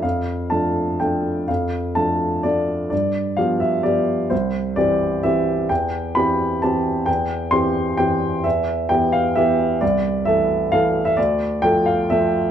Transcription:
X:1
M:3/4
L:1/16
Q:1/4=129
K:C
V:1 name="Upright piano"
f4 a4 g4 | f4 a4 d4 | d4 f2 e2 d4 | c4 d4 e4 |
g4 b4 a4 | g4 c'4 g4 | e4 g2 f2 e4 | d4 e4 f3 e |
d4 g2 f2 e4 |]
V:2 name="Upright piano"
F,,4 [F,A,D]4 [F,A,D]4 | F,,4 [F,A,D]4 [F,A,D]4 | G,,4 [F,B,G]4 [F,B,G]4 | C,,4 [E,CG]4 [E,CG]4 |
E,,4 [E,CG]4 [E,CG]4 | E,,4 [E,CG]4 [E,CG]4 | E,,4 [E,B,G]4 [E,B,G]4 | C,,4 [E,A,A]4 [E,A,A]4 |
D,,4 [F,A,A]4 [F,A,A]4 |]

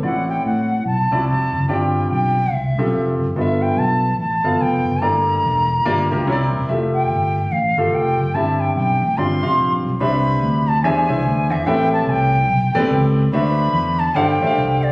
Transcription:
X:1
M:4/4
L:1/8
Q:"Swing" 1/4=144
K:Gmix
V:1 name="Bansuri"
^f g f2 a2 a2 | g2 g2 e3 z | e g a2 a2 g2 | _b6- b z |
e g3 f2 g2 | a g g2 c'3 z | b3 a ^g3 e | g a g4- g z |
b3 a g3 d |]
V:2 name="Grand piano"
[CEF^Fd]3 z2 [CE=F^Fd]2 z | [CFGd]3 z2 [CFGA]2 z | [B,FA_e=e]3 z2 [B,FAf]2 z | [A,_B,Ed]3 z [B,FGd] [B,FG_Bg] [CEB_d=de]2 |
[A,FGe]3 z2 [A,FGA]2 z | [CEGe]3 z [CFGd] [CFGf]2 z | [DGBce]3 z [DG^G^Be] [DEGBe]2 z | [CGABe]3 z2 [B,CGABd]2 z |
[D^FBce]3 z [DGAc=f] [DGAcef]2 z |]
V:3 name="Grand piano" clef=bass
A,,3 z4 z | G,,3 z4 z | G,,3 z4 z | G,,3 z G,,2 C,2 |
z8 | G,,3 z G,,3 z | C,3 z E,3 z | A,,3 z4 z |
D,3 z G,,3 z |]
V:4 name="Fingered electric bass" clef=bass
A,,,2 A,,2 B,,, C,, F,,, ^F,,, | G,,,2 B,,,2 C,, B,,, F,,, ^F,,, | G,,,2 B,,,2 A,,, G,,, F,,, ^F,,, | G,,,2 E,,,2 G,,, D,, C,, E,,, |
F,,,2 G,,,2 A,,, G,,, F,,, ^F,,, | G,,,2 B,,, A,,, G,,, F,,, _B,,, =B,,, | C,,2 D,,2 E,, ^B,,, D,, E,, | A,,,2 C,,2 B,,, A,,, _D,,2 |
D,,2 E,,2 G,,, A,,, C,,2 |]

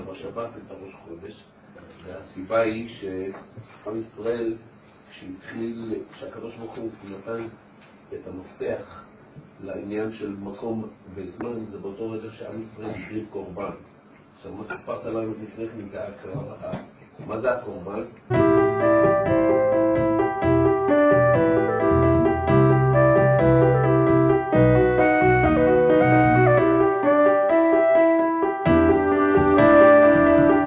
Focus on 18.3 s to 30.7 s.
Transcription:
X:1
M:9/8
L:1/16
Q:3/8=87
K:Em
V:1 name="Clarinet"
G4 d4 c8 z2 | G4 d4 B3 A G4 z2 | G4 d4 B3 A G4 z2 | B4 f4 ^d B4 f4 =d |
G4 d4 e8 z2 | G8 d8 z2 |]
V:2 name="Grand piano"
E2 G2 E2 G2 E2 G2 E2 E2 G2 | E2 G2 D2 G2 E2 G2 E2 E2 G2 | E2 G2 E2 G2 E2 G2 E2 E2 G2 | ^D2 F2 D2 F2 D2 F2 D2 D2 F2 |
E2 G2 D2 G2 E2 G2 E2 E2 G2 | E2 G2 D2 G2 E2 G2 E2 E2 G2 |]
V:3 name="French horn"
z16 z2 | z16 z2 | z16 z2 | z16 z2 |
z16 z2 | D16- D2 |]
V:4 name="Woodwind section"
z16 z2 | z16 z2 | z16 z2 | z16 z2 |
z16 z2 | [E,DG]16- [E,DG]2 |]
V:5 name="Upright bass" clef=bass
A,,,6 A,,,2 A,,,6 A,,2 z2 | E,,,2 z4 E,,,2 A,,,4- A,,, E,,,2 E,,3 | C,,6 C,,2 C,,6 C,2 z2 | B,,,2 z4 B,,,2 ^D,,4- D,, B,,,2 B,,3 |
z16 z2 | E,,2 z4 E,,2 A,,4- A,, E,,2 E,3 |]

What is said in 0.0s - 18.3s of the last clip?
בשבת את הראש חודש והסיבה היא שעם ישראל כשהתחיל, כשהקדוש ברוך הוא נתן את המפתח לעניין של מקום וזמן זה באותו רגע שעם ישראל הקריב קורבן. עכשיו מה סיפרת לנו לפני כן? זה ההקרבה מה זה הקורבן?